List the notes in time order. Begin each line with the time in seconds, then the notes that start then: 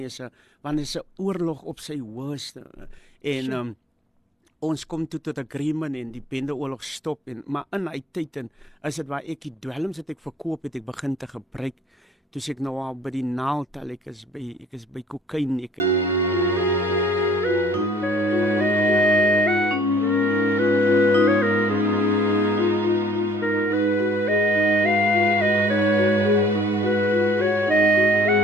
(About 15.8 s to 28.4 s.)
Already playing: F#2 F#3 C#4 F#4 G#4 A#4 F5
16.04 C#4 F#4
16.32 F4
16.57 F#4 G#4
16.90 F#4
17.18 F#4
17.44 F4 B4
17.73 G#2 G#3 D#4 F#4 B4
18.02 D#4 C#5
18.31 F4
18.59 F#4 D#5
18.88 F#4
19.16 F#4
19.45 F4 F#5
19.71 G#2 B3 C#4 F4
20.00 C#4 A#4
20.29 D#4
20.58 F4 B4
20.87 F4
21.14 D#4 F4
21.28 C#5
21.42 D#4 A#4
21.70 C#4 D#4 G#4
22.00 C#4
22.28 D#4
22.58 F4
22.85 F4
23.14 F4
23.42 D#4 A#4
23.69 G#2 G#3 D#4 F#4 B4
23.73 B4
23.99 F#4
24.27 G#4 D#5
24.55 D#4
24.83 F#4 F5
25.13 F4
25.41 F#4 D#5
25.70 D#4 C#5
25.98 F#4
26.25 G#4
26.55 D#4
26.83 F#4 B4
27.12 F4
27.40 F#4 C#5
27.67 G#2 C4 D#4 D#5
27.96 F#4
28.25 G#4 F#5